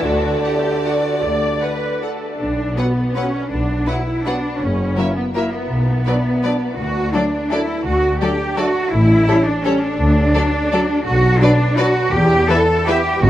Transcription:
0.03 0.36 D2 medium
0.03 0.37 D2 medium
0.03 2.03 D3 medium
0.03 0.39 F#4 medium
0.03 2.03 D5 medium
0.44 0.82 G4 medium
0.44 0.52 F#5 soft
0.85 1.23 F#4 medium
0.85 0.94 F#5 soft
1.23 1.55 D2 medium
1.23 1.55 D2 soft
1.23 1.62 D5 medium
1.62 2.03 B4 medium
1.62 1.70 F#5 soft
2.03 2.40 A4 soft
2.03 2.11 F#5 soft
2.40 2.71 B1 medium
2.40 2.75 D4 medium
2.77 2.85 F#3 soft
2.77 3.16 B3 medium
2.77 2.92 B3 medium
2.77 2.91 F#4 medium
2.77 2.86 B4 soft
2.77 2.86 F#5 medium
3.16 3.24 F#3 soft
3.16 3.29 B3 medium
3.16 3.52 C#4 medium
3.16 3.29 F#4 medium
3.16 3.24 B4 medium
3.16 3.24 F#5 medium
3.51 3.81 B1 medium
3.51 3.87 D4 medium
3.87 3.96 F#3 medium
3.87 4.01 B3 soft
3.87 4.26 E4 medium
3.87 4.01 F#4 soft
3.87 3.95 B4 medium
3.87 3.97 F#5 medium
4.26 4.34 F#3 soft
4.26 4.39 B3 medium
4.26 4.62 D4 medium
4.26 4.40 F#4 medium
4.26 4.34 B4 medium
4.26 4.34 F#5 medium
4.61 4.91 F#1 medium
4.61 5.17 C#4 medium
4.97 5.05 F#3 medium
4.97 5.12 A#3 medium
4.97 5.12 E4 soft
4.97 5.05 A#4 soft
4.97 5.07 E5 medium
5.18 5.25 B3 medium
5.35 5.43 F#3 medium
5.35 5.53 A#3 medium
5.35 5.49 A#3 medium
5.35 5.49 E4 medium
5.35 5.43 A#4 medium
5.35 5.44 E5 medium
5.54 6.79 B3 medium
5.71 6.00 B1 medium
6.06 6.15 F#3 medium
6.06 6.20 B3 medium
6.06 6.20 D4 medium
6.06 6.14 B4 medium
6.06 6.14 D5 medium
6.43 6.52 F#3 medium
6.43 6.56 B3 medium
6.43 6.57 D4 medium
6.43 6.51 B4 medium
6.43 6.52 D5 medium
6.79 7.09 D2 medium
6.79 7.14 F#4 medium
7.14 7.23 F#3 medium
7.14 7.29 A3 medium
7.14 7.28 D4 soft
7.14 7.52 D4 medium
7.14 7.22 A4 medium
7.14 7.23 D5 medium
7.51 7.60 F#3 medium
7.51 7.65 A3 medium
7.51 7.65 D4 medium
7.51 7.86 E4 medium
7.51 7.60 A4 medium
7.51 7.59 D5 medium
7.86 8.15 D2 medium
7.86 8.21 F#4 medium
8.21 8.29 F#3 medium
8.21 8.35 A3 medium
8.21 8.36 D4 medium
8.21 8.57 G4 medium
8.21 8.30 A4 medium
8.21 8.29 D5 medium
8.57 8.65 F#3 medium
8.57 8.71 A3 medium
8.57 8.71 D4 medium
8.57 8.93 F#4 loud
8.57 8.66 A4 medium
8.57 8.66 D5 medium
8.93 9.22 A1 medium
8.93 9.47 E4 loud
9.28 9.37 G3 medium
9.28 9.42 G3 medium
9.28 9.42 C#4 medium
9.28 9.37 A4 medium
9.28 9.36 C#5 medium
9.47 9.65 D4 medium
9.65 9.73 G3 medium
9.65 9.78 G3 medium
9.65 9.83 C#4 medium
9.65 9.78 C#4 medium
9.65 9.74 A4 medium
9.65 9.73 C#5 medium
9.83 11.07 D4 loud
10.00 10.29 D2 medium
10.34 10.43 F#3 medium
10.34 10.49 F#3 medium
10.34 10.49 D4 medium
10.34 10.43 A4 medium
10.34 10.42 D5 medium
10.71 10.80 F#3 medium
10.71 10.85 F#3 medium
10.71 10.85 D4 medium
10.71 10.81 A4 medium
10.71 10.79 D5 medium
11.06 11.36 B1 loud
11.06 11.41 F#4 loud
11.41 11.49 F#3 medium
11.41 11.55 F#3 medium
11.41 11.78 D4 loud
11.41 11.55 D4 medium
11.41 11.51 B4 medium
11.41 11.50 D5 medium
11.78 11.86 F#3 medium
11.78 11.91 F#3 medium
11.78 11.91 D4 medium
11.78 12.13 F#4 loud
11.78 11.87 B4 medium
11.78 11.86 D5 medium
12.13 12.43 E2 loud
12.13 12.50 G4 loud
12.50 12.58 E3 medium
12.50 12.64 B3 medium
12.50 12.64 E4 medium
12.50 12.88 A4 loud
12.50 12.58 B4 medium
12.50 12.58 E5 medium
12.87 12.95 E3 medium
12.87 13.00 B3 medium
12.87 13.00 E4 medium
12.87 13.23 G4 loud
12.87 12.96 B4 medium
12.87 12.97 E5 medium
13.23 13.29 A1 medium
13.23 13.29 A2 medium
13.23 13.29 F#4 loud

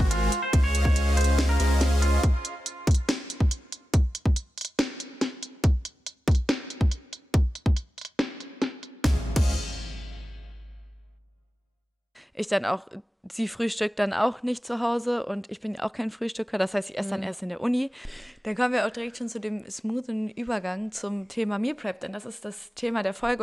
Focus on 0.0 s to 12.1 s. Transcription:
0.00 0.29 G#1 medium
0.00 0.31 G#3 medium
0.00 0.31 F#4 medium
0.00 0.31 A#4 medium
0.00 0.31 C5 medium
0.00 0.31 G#5 medium
0.00 kick medium
0.11 0.39 F4 loud
0.11 closed hi-hat medium
0.32 closed hi-hat medium
0.43 0.62 C5 medium
0.53 1.57 C#2 loud
0.53 1.57 C#4 medium
0.53 1.57 G#4 medium
0.53 1.57 C5 medium
0.53 1.57 D#5 medium
0.53 1.57 F5 loud
0.53 kick loud
0.53 closed hi-hat medium
0.64 0.83 C#5 medium
0.75 closed hi-hat medium
0.85 1.14 C#5 medium
0.85 kick medium
0.96 closed hi-hat medium
1.17 1.46 C5 medium
1.17 closed hi-hat soft
1.21 closed hi-hat medium
1.24 closed hi-hat medium
1.39 snare loud
1.39 closed hi-hat medium
1.49 1.78 A#4 loud
1.59 2.19 C#2 medium
1.59 2.21 C#4 medium
1.59 2.21 G#4 medium
1.59 2.21 C5 medium
1.59 2.21 D#5 medium
1.59 2.21 F5 loud
1.59 closed hi-hat medium
1.81 snare medium
1.81 closed hi-hat medium
2.02 2.21 F4 medium
2.02 closed hi-hat medium
2.23 kick loud
2.23 closed hi-hat medium
2.45 closed hi-hat medium
2.66 closed hi-hat medium
2.87 kick loud
2.87 closed hi-hat soft
2.91 closed hi-hat medium
2.94 closed hi-hat medium
3.09 snare loud
3.09 closed hi-hat medium
3.30 closed hi-hat medium
3.40 kick medium
3.51 closed hi-hat medium
3.72 closed hi-hat medium
3.94 kick loud
3.94 closed hi-hat medium
4.15 closed hi-hat medium
4.26 kick medium
4.36 closed hi-hat medium
4.58 closed hi-hat soft
4.61 closed hi-hat medium
4.65 closed hi-hat medium
4.79 snare loud
4.79 closed hi-hat medium
5.00 closed hi-hat medium
5.21 snare medium
5.21 closed hi-hat medium
5.43 closed hi-hat medium
5.64 kick loud
5.64 closed hi-hat medium
5.85 closed hi-hat medium
6.06 closed hi-hat medium
6.28 kick loud
6.28 closed hi-hat soft
6.31 closed hi-hat medium
6.35 closed hi-hat medium
6.49 snare loud
6.49 closed hi-hat medium
6.70 closed hi-hat medium
6.81 kick medium
6.91 closed hi-hat medium
7.13 closed hi-hat medium
7.34 kick loud
7.34 closed hi-hat medium
7.55 closed hi-hat medium
7.66 kick medium
7.76 closed hi-hat medium
7.98 closed hi-hat soft
8.01 closed hi-hat medium
8.05 closed hi-hat medium
8.19 snare loud
8.19 closed hi-hat medium
8.40 closed hi-hat medium
8.62 snare medium
8.62 closed hi-hat medium
8.83 closed hi-hat medium
9.04 9.16 C#2 loud
9.04 9.16 C#4 medium
9.04 9.16 G#4 medium
9.04 9.16 C5 medium
9.04 9.16 D#5 medium
9.04 9.16 F5 medium
9.04 kick loud
9.04 snare medium
9.04 impact medium
9.36 9.56 C#2 medium
9.36 9.52 C#4 medium
9.36 9.52 G#4 medium
9.36 9.52 C5 medium
9.36 9.52 D#5 medium
9.36 9.52 F5 loud
9.36 kick loud
9.36 crash medium

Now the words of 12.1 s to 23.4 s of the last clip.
ich dann auch sie frühstückt dann auch nicht zu Hause und ich bin ja auch kein Frühstücker, das heißt, ich esse dann Mhm. erst in der Uni. Dann kommen wir auch direkt schon zu dem smoothen Übergang zum Thema Meal Prep, denn das ist das Thema der Folge